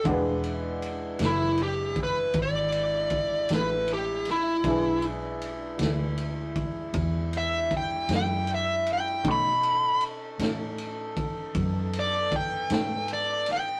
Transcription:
<<
  \new Staff \with { instrumentName = "Lead electric guitar" } { \time 12/8 \key e \mixolydian \tempo 4. = 52 r4. e'8 g'8 b'8 d''4. b'8 g'8 e'8~ | e'8 r2. e''8 g''8 g''8 e''8 g''8 | b''4 r2 r8 d''8 g''8 g''8 d''8 g''8 | }
  \new Staff \with { instrumentName = "Upright piano" } { \time 12/8 \key e \mixolydian <gis d' b' fis''>1. | <d' e' gis' b'>1. | <dis' a' cis'''>1. | }
  \new Staff \with { instrumentName = "Horn section" } { \time 12/8 \key e \mixolydian << { <gis e'>1.~ | <gis e'>1. | <dis' a'>1. | } \\ { d'1.~ | d'1. | cis'2. b2. | } >> }
  \new Staff \with { instrumentName = "Clean electric guitar" } { \time 12/8 \key e \mixolydian <e gis d' fis'>8 r4 <e gis d' fis'>8 r2 r8 <e gis d' fis'>8 r4 | r4. <e gis d' fis'>8 r2 r8 <e gis d' fis'>8 r4 | <b, a cis' dis'>8 r4 <b, a cis' dis'>8 r2 r8 <b, a cis' dis'>8 r4 | }
  \new Staff \with { instrumentName = "Fingered electric bass" } { \clef bass \time 12/8 \key e \mixolydian e,,4. fis,,4. gis,,4. a,,4. | b,,4. d,4. e,4. fis,4. | b,4. a,4. fis,4. gis,4. | }
  \new DrumStaff \with { instrumentName = "Drums" } \drummode { \time 12/8 <bd cymr>8 cymr8 cymr8 <cymr sn>8 cymr8 <bd cymr>8 <bd cymr>8 cymr8 <bd cymr>8 <cymr sn>8 cymr8 <cymr sn>8 | <bd cymr>8 cymr8 cymr8 <cymr sn>8 cymr8 <bd cymr>8 <bd cymr>8 cymr8 <bd cymr>8 <cymr sn>8 cymr8 cymr8 | <bd cymr>8 cymr8 cymr8 <cymr sn>8 cymr8 <bd cymr>8 <bd cymr>8 cymr8 <bd cymr>8 <cymr sn>8 cymr8 <cymr sn>8 | }
>>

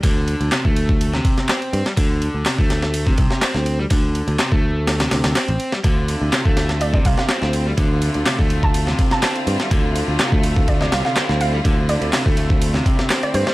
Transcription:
<<
  \new Staff \with { instrumentName = "Synth pluck" } { \time 4/4 \key d \minor \tempo 4 = 124 r1 | r1 | r1 | r2 d''16 d''16 f''16 f''16 r4 |
r4. r16 a''16 r8. a''16 a''16 r8. | r2 d''16 d''16 f''16 f''16 r8 f''16 r16 | r8 d''16 r2 r8 d''16 c''16 c''16 | }
  \new Staff \with { instrumentName = "String section" } { \time 4/4 \key d \minor r1 | r1 | r1 | <d a c' e' f'>1~ |
<d a c' e' f'>1~ | <d a c' e' f'>1~ | <d a c' e' f'>1 | }
  \new Staff \with { instrumentName = "Overdriven electric guitar" } { \clef bass \time 4/4 \key d \minor d4 c16 a4 c8. c'8. g16 | d4 c16 a4 c8. c'8. g16 | d4 c16 a4 c8. c'8. g16 | d4 c16 a4 c8. c'8. g16 |
d4 c16 a4 c8. c'8. g16 | d4 c16 a4 c8. c'8. g16 | d4 c16 a4 c8. c'8. g16 | }
  \new Staff \with { instrumentName = "Picked electric bass" } { \clef bass \time 4/4 \key d \minor d,8 r16 d,16 r16 d,4 r4 r16 g,16 r16 | d,8 r16 d,16 r16 d,4 r16 c,16 r8 d,8 r16 | d,8 r16 d,16 r16 d,4 r16 d,16 d,16 r16 a,,16 r8 | d,8 r16 d,16 r16 d,4 r16 c,16 r8 d,8 r16 |
d,8 r16 d,16 r16 d,4 r4 r16 g,16 r16 | d,8 r16 d,16 r16 d,4 r16 c,16 r8 d,8 r16 | d,8 r16 d,16 r16 d,4 r4 r16 g,16 r16 | }
  \new DrumStaff \with { instrumentName = "Drums" } \drummode { \time 4/4 <bd cymr>8 cymr16 cymr16 <hc cymr sn>16 bd16 cymr16 bd16 cymr16 sn16 <bd cymr>16 sn16 <hc cymr sn>16 cymr16 cymr16 sn16 | <bd cymr>8 cymr8 <hc cymr sn>16 bd16 <cymr sn>16 sn16 cymr16 bd16 <bd cymr>16 sn16 <hc cymr sn>16 sn16 cymr8 | <bd cymr>8 cymr16 cymr16 <hc cymr sn>16 bd8. <cymr sn>16 <cymr sn>16 <cymr sn>16 <cymr sn>16 <hc cymr sn>16 cymr16 cymr16 sn16 | <bd cymr>8 cymr8 <hc cymr sn>16 bd16 <cymr sn>16 sn16 cymr16 bd16 <bd cymr>16 sn16 <hc cymr sn>16 sn16 cymr8 |
<bd cymr>8 cymr16 cymr16 <hc cymr sn>16 bd16 cymr16 bd16 cymr16 sn16 <bd cymr>16 sn16 <hc cymr sn>16 cymr16 cymr16 sn16 | <bd cymr>8 cymr8 <hc cymr sn>16 bd16 cymr16 bd16 <bd cymr>16 sn16 <cymr sn>16 sn16 <hc cymr sn>16 sn16 cymr8 | <bd cymr>8 cymr16 cymr16 <hc cymr sn>16 bd16 cymr16 bd16 cymr16 sn16 <bd cymr>16 sn16 <hc cymr sn>16 cymr16 cymr16 sn16 | }
>>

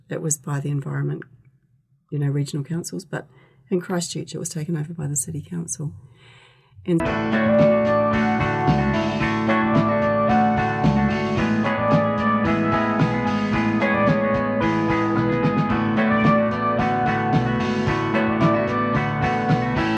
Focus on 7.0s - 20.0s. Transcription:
<<
  \new Staff \with { instrumentName = "Soft synth lead" } { \time 4/4 \key d \lydian \tempo 4 = 111 r8 cis''16 d''8. d''8 fis''4. r8 | r8 cis''16 d''8. d''8 fis''4. r8 | r8 cis''16 d''8. d''8 e''4. r8 | r8 cis''16 d''16 cis''4 b'4 b'8. r16 |
r8 cis''16 d''8. d''8 fis''4. r8 | r8 cis''16 d''8. d''8 fis''4. r8 | }
  \new Staff \with { instrumentName = "Clean electric guitar" } { \time 4/4 \key d \lydian a,8 a8 fis'8 d'8 d8 fis'8 d'8 e'16 fis'16 | a,8 a8 e'16 fis'16 d'8 d8 fis'8 d'8 fis'8 | a,8 gis8 gis'8 b8 e8 gis'8 b8 gis'8 | a,8 gis8 gis'8 b8 e8 gis'8 b8 gis'8 |
a,8 a8 fis'8 b8 d8 fis'8 b8 fis'8 | a,8 a8 e'16 fis'16 b8 d8 fis'8 b8 a,8 | }
  \new Staff \with { instrumentName = "Clean electric guitar" } { \time 4/4 \key d \lydian <d a d' fis'>8 <a, d a d' fis'>8. <a d' fis'>8. <d a d' fis'>8 <a, d a d' fis'>8. <a d' fis'>8. | <d a d' fis'>8 <a, d a d' fis'>8. <a d' fis'>8. <d a d' fis'>8 <a, d a d' fis'>8. <a d' fis'>8. | <e gis b gis'>8 <a, e gis b gis'>8. <gis b gis'>8. <e gis b gis'>8 <a, e gis b gis'>8. <gis b gis'>8. | <e gis b gis'>8 <a, e gis b gis'>8. <gis b gis'>8. <e gis b gis'>8 <a, e gis b gis'>8. <gis b gis'>8. |
<d a b fis'>8 <a, d a b fis'>8. <a b fis'>8. <d a b fis'>8 <a, d a b fis'>8. <a b fis'>8. | <d a b fis'>8 <a, d a b fis'>8. <a b fis'>8. <d a b fis'>8 <a, d a b fis'>8. <a b fis'>16 <a, e a cis' e'>8 | }
  \new Staff \with { instrumentName = "Fingered electric bass" } { \clef bass \time 4/4 \key d \lydian a,,8 r16 a,,16 a,,8 a,,8 a,,8 a,,8 cis,8 gis,,8 | a,,8 r16 a,,16 a,,8 a,,8 a,,8 a,,8 cis,8 gis,,8 | a,,8 r16 a,,16 a,,8 a,,8 a,,8 a,,8 b,,8 gis,,8 | a,,8 r16 a,,16 a,,8 a,,8 a,,8 a,,8 b,,8 gis,,8 |
a,,8 r16 a,,16 a,,8 a,,8 a,,8 a,,8 b,,8 gis,,8 | a,,8 r16 a,,16 a,,8 a,,8 a,,8 a,,8 b,,8 a,,8 | }
  \new DrumStaff \with { instrumentName = "Drums" } \drummode { \time 4/4 <cymc bd>8 <hho hhp>8 <hho hhp sn>8 <hho hhp>8 <hho hhp bd>8 <hho hhp bd>8 <hho hhp sn>8 <hho hhp>8 | <hho hhp bd>8 <hho hhp sn>8 <hho hhp sn>8 <hho hhp>8 <hho hhp bd>8 <hho hhp bd>8 <hho hhp sn>8 <hho hhp>8 | <hho hhp bd>8 <hho hhp sn>8 <hho hhp sn>8 <hho hhp>8 <hho hhp bd>8 <hho hhp bd>8 <hho hhp sn>8 <hho hhp>8 | <hho hhp bd>8 <hho hhp>8 <hho hhp sn>8 <hho hhp bd>8 <hho hhp bd>8 <hho hhp bd>8 sn16 sn16 sn16 sn16 |
<cymc bd>8 <hho hhp sn>8 <hho hhp sn>8 <hho hhp>8 <hho hhp bd>8 <hho hhp bd>8 <hho hhp sn>8 <hho hhp>8 | <hho hhp bd>8 <hho hhp sn>8 <hho hhp sn>8 <hho hhp>8 <hho hhp bd>8 <hho hhp bd>8 <hho hhp sn>8 <hho hhp bd>8 | }
>>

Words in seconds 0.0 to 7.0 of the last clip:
It was by the environment, you know, regional councils, but in Christchurch it was taken over by the City Council. And